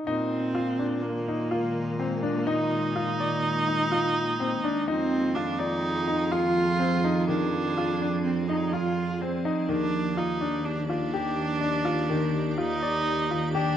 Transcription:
0.06 A#2 D#3 G#3 A#3 C4 D#4
0.55 F4
0.79 D4
1.02 A#3
1.28 D#4
1.51 F4
1.99 A#3 C4
2.23 D4
2.47 D#4
2.96 F4
3.20 D5
3.68 D#4
3.92 F4
4.40 C4
4.64 D4
4.87 F2 F3 C4 D#4 G#4
5.35 D4 F4
5.59 D#4 D5
6.08 D#4
6.32 F4
6.80 C4
7.04 D#4
7.29 D#3 D4 D5
7.78 F4
8.02 D4
8.24 C4
8.48 D#4
8.72 F4
9.22 C4
9.45 D#4
9.69 D#2 D#3 D4 G4
10.17 D#4 F4
10.41 D4
10.65 D4
10.88 D4 F4
11.14 G4
11.61 D4
11.85 F4
12.10 D#3
12.51 D4
12.58 D#4 F4
12.82 D5
13.31 F4
13.54 D4 G4

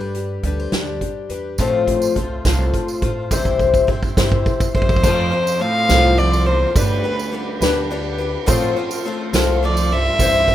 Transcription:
Already playing: G2 G3 D4 G4 B4
0.00 B4
0.15 G4, closed hi-hat
0.43 D2 G3 D4 G4 A4 B4, kick, closed hi-hat
0.59 C5
0.72 D2 G3 D4 G4, snare, closed hi-hat
1.01 G4, kick, closed hi-hat
1.29 E2 D4 G4 B4, closed hi-hat
1.58 A1 A2 F3 A3 C4 F4 A4 C5 F5 C6, kick, closed hi-hat, tambourine
1.87 kick, closed hi-hat
2.02 tambourine
2.15 C2 A3 C4 F4 C5, kick, closed hi-hat
2.44 C2 A2 F3 A3 C4 F4 C5, kick, snare, closed hi-hat, tambourine
2.73 kick, closed hi-hat, tambourine
2.88 tambourine
3.02 A2 A3 C4 F4 C5, kick, closed hi-hat
3.31 C2 C3 E3 G3 C4 E4 G4 C5 E5, kick, tambourine
3.45 kick, tambourine
3.59 kick, tambourine
3.74 kick, tambourine
3.87 G2 G3 C4 E4 C5, kick
4.03 kick, tambourine
4.16 G2 C3 E3 G3 C4 E4 C5, kick, snare, tambourine
4.32 kick
4.46 kick, tambourine
4.60 kick, tambourine
4.74 C2 F2 G3 C4 E4 C5, kick
4.82 kick
4.89 kick, tambourine
4.96 kick
5.02 F1 F2 F3 A3 C4 F4 A4 C5 F5 C6, kick, crash, tambourine
5.31 C4 F4 C5, ride
5.47 tambourine
5.59 A2 A3 C4 F4 C5 F5, ride
5.89 C2 F3 A3 C4 F4 A4 C5, snare, ride, tambourine
6.17 F2 A3 C4 F4 C5 D5, ride
6.33 tambourine
6.46 E2 C4 F4 C5, ride
6.74 G1 D2 G2 G3 B3 D4 G4 B4 D5 B5, kick, ride, tambourine
7.04 D4 G4 B4, ride
7.19 tambourine
7.32 G3 D4 G4 B4, ride
7.61 D2 G3 B3 D4 G4 B4 D5, snare, ride, tambourine
7.91 G3 D4 G4 B4, ride
8.18 D4 G4 B4, ride
8.46 A1 A2 F3 A3 C4 F4 A4 C5 F5 C6, kick, ride, tambourine
8.76 A3 C4 F4 C5, ride
8.91 tambourine
9.05 A3 C4 F4 C5, ride
9.33 C2 A2 F3 A3 C4 F4 A4 C5, snare, ride, tambourine
9.62 F2 A3 C4 F4 C5 D5, ride
9.77 tambourine
9.91 G2 A3 C4 F4 C5 E5, ride
10.19 C2 C3 E3 G3 C4 E4 G4 C5 E5, kick, ride, tambourine
10.48 C4 E4 C5, kick, ride, tambourine

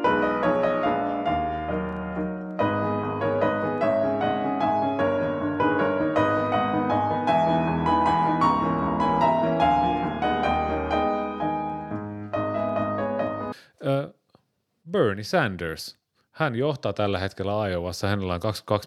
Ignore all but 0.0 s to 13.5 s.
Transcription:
0.04 B1 G#3 D#4 G#4 B4
0.22 D#5
0.43 B1 F3 D#4 G#4 C#5
0.63 D#5
0.83 A#1 G#3 D4 B4 F5
1.26 D#2 F5
1.68 F#3 D#4 A#4 D#5
2.16 F#3 D#4 A#4
2.59 G#1 G#2 B4 D#5
2.81 D#3 B3 G#4
3.02 G#1 G#2
3.21 D#3 B3 G#4 A#4 C#5
3.41 G#1 G#2 B4 D#5
3.62 D#3 B3 G#4
3.81 G#1 G#2 C#5 E5
4.03 C#3 C#4 G#4
4.21 G#1 G#2 D#5 F#5
4.44 C#3 C#4 G#4
4.60 G#1 G#2 E5 G#5
4.82 C#3 C#4 G#4
4.99 G1 G2 A#4 C#5
5.21 D#3 A#3 D#4
5.41 G1 G2
5.60 D#3 A#3 D#4 G#4 B4
5.79 G1 G2 A#4 C#5
6.00 D#3 A#3 D#4
6.16 G#1 G#2 B4 D#5
6.36 D#3 B3 D#4
6.52 G#1 G#2 D#5 F#5
6.73 D#3 B3 D#4
6.90 G#1 G#2 D#5 G#5
7.10 D#3 B3 D#4
7.27 E1 E2 E5 G#5
7.46 E3 B3 D#4
7.67 E1 E2
7.86 E3 B3 D#4 G#5 B5
8.06 E1 E2 G#5 B5
8.26 E3 B3 D#4
8.41 C#1 C#2 A#5 C#6
8.62 E3 A#3 C#4
8.81 C#1 C#2
9.00 E3 A#3 C#4 G#5 B5
9.21 C#1 C#2 E5 A#5
9.43 E3 A#3 C#4
9.60 D1 D2 F5 G#5
9.82 F3 A#3 F4
10.03 D#1 D#2
10.22 G#3 B3 D#4 D#5 F#5
10.43 D#1 D#2 D#5 G5
10.69 A#3 C#4 D#4
10.91 G#3 B3 D#4 D#5 G5
11.40 D#3 D#5 G#5
11.91 G#2
12.33 G#1 G#2 D#5
12.54 G#3 B3 G#4 E5
12.76 G#1 G#2 D#5
12.98 G#3 B3 G#4 C#5
13.19 G#1 G#2 D#5
13.40 G#3 B3 G#4

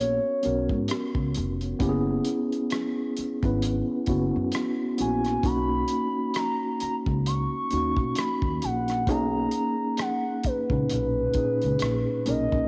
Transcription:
Already playing: A#1 B3 C#4 F#4 A#4 C#5
0.43 B1 B3 C#4 F#4 A#4, closed hi-hat
0.69 G#2, kick
0.88 cross-stick, closed hi-hat
1.15 C#2, kick
1.34 F1, closed hi-hat
1.61 closed hi-hat
1.79 F#1 B3 C#4 E4 G4, kick, closed hi-hat
1.89 G#4
2.25 closed hi-hat
2.52 closed hi-hat
2.70 cross-stick, closed hi-hat
3.17 muted upright bass stroke, closed hi-hat
3.43 G#1 B3 C#4 E4 B4, kick, closed hi-hat
3.62 closed hi-hat
4.06 F#1 B3 C#4 E4 F#4, kick, closed hi-hat
4.36 F#2
4.52 cross-stick, closed hi-hat
4.98 A#1 B3 C#4 E4 F#4 G#5, closed hi-hat
5.25 cross-stick, closed hi-hat
5.43 B1 A#3 C#4 D#4 F#4 B5, kick, closed hi-hat
5.88 closed hi-hat
6.34 A#5, cross-stick, closed hi-hat
6.80 A#5, muted upright bass stroke, closed hi-hat
7.06 C#2, kick
7.26 C#6, closed hi-hat
7.70 D#2 A#3 C#4 D#4 F#4, closed hi-hat
7.97 B2, kick
8.15 B5, cross-stick, closed hi-hat
8.42 D#2, kick
8.62 A#1 F#5, closed hi-hat
8.88 cross-stick, closed hi-hat
9.07 B1 A#3 C#4 D#4 G#4 A#5, kick, closed hi-hat
9.51 closed hi-hat
9.97 F#5, cross-stick, closed hi-hat
10.44 B4, muted upright bass stroke, kick, closed hi-hat
10.70 C#2 A#2 C#4 D#4 B4, kick
10.90 B1, closed hi-hat
11.34 A#2 C#4 D#4 G#4, kick, closed hi-hat
11.62 C#2, closed hi-hat
11.79 A#1, cross-stick, closed hi-hat
12.25 B1 A#3 C#4 D#4 A#4 D#5, closed hi-hat
12.52 B1, kick

